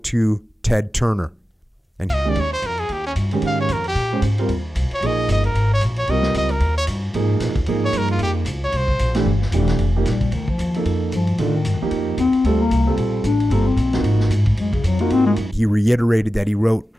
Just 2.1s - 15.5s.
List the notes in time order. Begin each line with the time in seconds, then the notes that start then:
2.10 C#2 D#5
2.25 D#3 G#3 C#4 G4
2.30 D5
2.35 D#2, ride
2.40 C#5
2.53 C5
2.62 F2, hi-hat pedal, ride
2.67 A#4
2.77 G#4, ride
2.89 D#2 G4, ride
3.07 C#4
3.16 G2, hi-hat pedal, ride
3.31 D#3 G#3 C#4 G4, ride
3.42 G#2, ride
3.47 F5
3.61 C#5
3.69 F2, hi-hat pedal, ride
3.73 A#4
3.84 G4, ride
3.95 A#2, ride
4.13 G#3 C#4 G4 C5
4.22 G#2, hi-hat pedal, ride
4.38 G3 C4 F4 A#4, ride
4.48 D#2, ride
4.75 C2, hi-hat pedal, ride
4.91 C#5, ride
5.01 A#1 F3 A#3 D#4 G#4, ride
5.06 D#5
5.28 G1, hi-hat pedal, ride
5.32 D#5
5.44 A#4, ride
5.54 G#1, ride
5.73 C#5
5.81 A#1, hi-hat pedal, ride
5.96 C#5, ride
6.07 C2 G3 C4 F4 A#4 D#5, ride
6.23 snare
6.34 C#2 D#5, hi-hat pedal, ride
6.49 A#4, ride
6.60 D#2, ride
6.78 C#5
6.87 G2, hi-hat pedal, ride
7.13 G#2 F3 A#3 D#4 G#4, ride
7.40 A#2, snare, hi-hat pedal, ride
7.49 G#2
7.55 D#2, kick, ride
7.66 G#2 F3 A#3 D#4 G#4, ride
7.85 C#5
7.93 G2, hi-hat pedal, ride
7.98 A#4
8.08 F4, ride
8.19 F2, ride
8.23 G4
8.45 C#2, hi-hat pedal, ride
8.64 C#5
8.72 C2, ride
8.77 C5
8.88 kick
8.99 A#1, hi-hat pedal, ride
9.14 E3 A3 D4 G4, snare, ride
9.26 G1
9.42 snare
9.52 E1 E3 A3 D4 G4, hi-hat pedal, ride
9.68 snare, ride
9.79 F1, ride
9.96 F3 A#3 D#4 G4
10.05 A#1 G3, snare, hi-hat pedal, ride
10.21 kick, ride
10.31 D2 D#3, ride
10.48 F3, kick
10.58 D#2, hi-hat pedal, ride
10.74 F3 A#3 D#4 A4, ride
10.85 F2, ride
11.12 G2 F3, hi-hat pedal, ride
11.27 ride
11.38 A2 D3 D#3 A3 D4 F4, ride
11.55 D#3
11.65 G2, hi-hat pedal, ride
11.73 F2
11.82 D#2 F3 A#3 D#4 G4
11.91 F2, ride
12.17 D#2 C4, hi-hat pedal, ride
12.33 muted upright bass stroke, ride
12.44 D2 G3 A3 C4 F4 A4, ride
12.60 A#3
12.71 C2, hi-hat pedal, ride
12.86 G3 C4 F4 A4
12.97 A#1, ride
13.24 A1 D4, hi-hat pedal, ride
13.40 ride
13.50 G1 G3 A#3 C4 F4 A4, ride
13.67 C4
13.77 A#1, hi-hat pedal, ride
13.93 F3 A#3 D#4 F#4, snare, ride
14.03 G#1, ride
14.20 snare
14.30 G#2, hi-hat pedal, ride
14.46 kick, ride
14.57 F#2 G#3, ride
14.73 C#3, kick, ride
14.84 F2 F#3, hi-hat pedal, ride
14.99 A#3 D#4 F4 F#4, ride
15.10 G#2 C4, ride
15.26 G#3
15.36 F#2, hi-hat pedal, ride